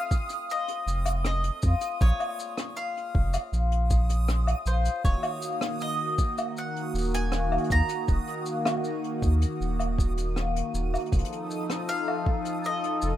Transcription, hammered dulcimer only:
Already playing: F2 D#3 A3 C#4 D#4 F4
0.10 C4
0.48 F4
0.87 C4
1.25 A3
1.63 F4
2.01 A#2
2.39 G#3
2.78 F4
3.15 C#4
3.53 F4
4.30 G#3
4.67 F4
5.05 D#3
5.43 A#3
5.81 F#4
6.19 D#4
6.58 F#4
6.95 D#4
7.33 A#3
7.71 F#4
8.08 D#3
8.47 A#3
8.85 F#4
9.23 D#4
9.62 F#4
9.99 D#4
10.38 A#3
10.75 F#4
11.13 F2
11.51 A3
11.89 F4
12.27 C4
12.65 F4
13.03 C4

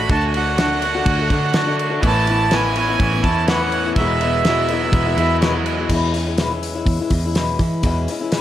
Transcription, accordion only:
0.11 A5
0.27 G#5
0.36 F#5
2.07 A5
2.54 G#5
2.76 G#5
3.24 A5
3.48 F#5
3.96 E5

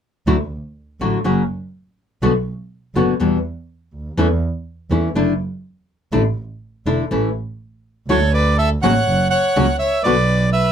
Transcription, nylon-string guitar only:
0.27 D3 F#3 A3 E4 F#4
1.01 D3 F#3 A3 E4 F#4
1.24 C#3 F#3 A#3 C#4 F#4
2.22 B2 D3 A3 B3 F#4
2.95 B2 D3 A3 B3 F#4
3.20 B2 E3 G3 B3 E4
4.17 E3 A3 C#4 E4
4.91 E3 A3 C#4 E4
5.15 D3 A3 D4 E4
6.12 D3 A3 D4 E4
6.86 D3 A3 D4 E4
7.11 E3 A3 C#4 E4
8.09 D3 F#3 A3 E4 F#4
8.83 C#3 F#3 A#3 C#4 F#4
9.56 C#3 F#3 A#3 C#4 F#4
10.05 B2 D3 A3 B3 F#4

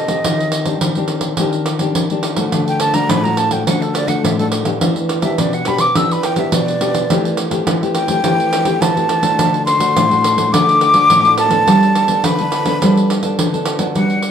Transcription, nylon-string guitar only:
Already playing: C3
0.09 C4 G4
0.24 D#3
0.66 C4 D4 G4
0.81 D#3
0.96 C4 D4 G4
1.39 D#3 C4 D4 G4
1.80 C4 D4 G4
1.96 D#3
2.11 C4 D4 G4
2.37 A3 D4 F#4
2.53 D3
2.94 A3 D4 F#4
3.10 A2
3.26 A3 D4 F#4
3.52 A3 D4 F#4
3.67 D3 A3 D4 F#4
4.07 A3 D4 F#4
4.23 A2
4.39 A3 D4 F#4
4.65 B3 D4 G4
4.81 E3
5.22 B3 D4 G4
5.39 B2
5.67 B3 D4 G4
5.95 E3 B3 D4 G4
6.36 B3 D4 G4
6.52 B2
6.80 B3 D4 G4
7.10 E3 A3 C4 G4
7.51 A3 C4 G4
7.67 E3
7.82 A3 C4 G4
8.08 A3 C4 G4
8.23 E3 A3 C4 G4
8.65 A3 C4 G4
8.81 E3
8.96 A3 C4 G4
9.22 A3 D4 F#4
9.39 D3
9.79 A3 D4 F#4
9.96 A2
10.10 A3 D4 F#4
10.37 A3 D4 F#4
10.53 D3 A3 D4 F#4
10.94 A3 D4 F#4
11.10 A2
11.25 A3 D4 F#4
11.51 B3 D4 A4
11.67 G3
12.08 B3 D4 A4
12.25 D3
12.40 B3 D4 A4
12.66 B3 D4 A4
12.82 G3 B3 D4 A4
13.23 B3 D4 A4
13.39 D3
13.53 B3 D4 A4
13.79 B3 D4 F#4
13.95 G3

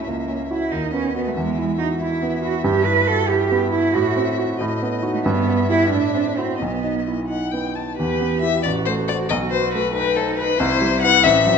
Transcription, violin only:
Already playing: E5
0.71 D#5
1.35 E5
3.93 E5
4.59 D#5
5.24 E5
6.58 D#5
7.28 F#5
7.52 G5
7.76 A5
7.97 B4
8.41 E5
8.63 D5
8.86 C5
9.08 D5
9.29 D#5
9.51 C5
9.73 B4
9.93 B4
10.16 A4
10.38 B4
10.59 C5
11.02 F#5
11.23 E5

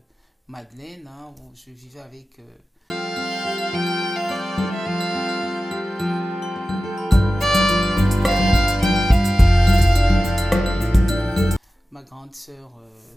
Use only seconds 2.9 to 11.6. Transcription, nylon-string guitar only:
Already playing: F3 A4
2.90 C4
3.17 C4
3.45 G4
3.73 F3
4.30 C4
4.58 A4
4.86 F3
5.15 C4
5.43 C4
5.71 G4
6.00 F3
6.56 C4
6.84 A4
7.12 G2
7.41 D4
7.69 F3
7.97 B3
8.25 G2
8.54 D4
8.82 F3
9.11 B4
9.39 F3
9.67 E4
9.95 D4
10.24 D4
10.53 F3
10.81 E4
11.09 D4
11.37 A4

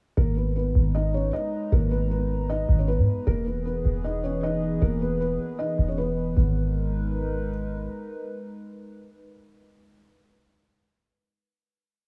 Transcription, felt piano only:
0.17 A#3 A#4
0.37 B3 B4
0.56 B3 B4
0.95 D#4 D#5
1.14 C#4 C#5
1.33 D#4 D#5
1.72 A#3 A#4
1.91 B3 B4
2.11 B3 B4
2.50 D#4 D#5
2.79 C#4 C#5
2.88 B3 B4
3.27 A#3 A#4
3.46 B3 B4
3.65 B3 B4
4.04 D#4 D#5
4.24 C#4 C#5
4.43 D#4 D#5
4.82 A#3 A#4
5.01 B3 B4
5.21 B3 B4
5.59 D#4 D#5
5.88 C#4 C#5
5.98 B3 B4
6.37 B3

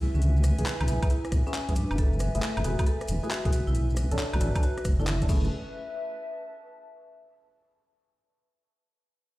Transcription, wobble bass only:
0.14 C#2
0.59 C#2
0.81 C#2
0.88 B1
1.32 B1
1.69 F#2
1.91 F#1
2.35 F#1
2.57 F#1
2.64 E1
3.09 E1
3.45 B1
3.67 B1
4.11 B1
4.33 B1
4.41 A1
4.85 F#1
5.29 F#1

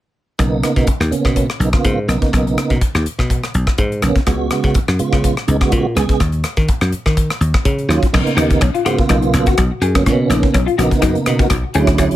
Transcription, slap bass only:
0.39 B1
0.76 B2
0.87 muted slap bass stroke
1.00 D#2
1.12 muted slap bass stroke
1.25 B2
1.60 B1
1.84 G#2
2.08 B1
2.33 B1
2.70 B2
2.81 muted slap bass stroke
2.95 D#2
3.06 muted slap bass stroke
3.18 B2
3.54 B1
3.78 G#2
4.03 B1
4.26 C#2
4.64 C#3
4.88 F#2
5.00 muted slap bass stroke
5.12 C#3
5.48 C#2
5.72 A#2
5.96 C#2
6.20 D#2
6.57 D#3
6.68 muted slap bass stroke
6.81 F#2
6.92 muted slap bass stroke
7.06 D#3
7.41 D#2
7.65 C#3
7.88 D#2
8.14 B1
8.26 muted slap bass stroke
8.36 D#2
8.61 B1
8.74 muted slap bass stroke
8.86 G#2
8.98 muted slap bass stroke
9.10 B1
9.34 B1
9.58 B1
9.81 F#2
10.06 B2
10.29 A#1
10.54 B1
10.78 A#1
11.02 F#2
11.15 muted slap bass stroke
11.27 B2
11.50 B1
11.75 D2
11.98 D2

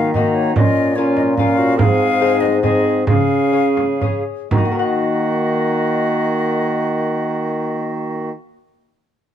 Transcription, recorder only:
Already playing: D#4
0.15 D#4
0.56 F#4
0.61 F4
0.96 F4
1.38 F4
1.57 F#4
1.78 A#4
1.82 G#4
2.62 G#4
3.07 G#4
4.51 F#4

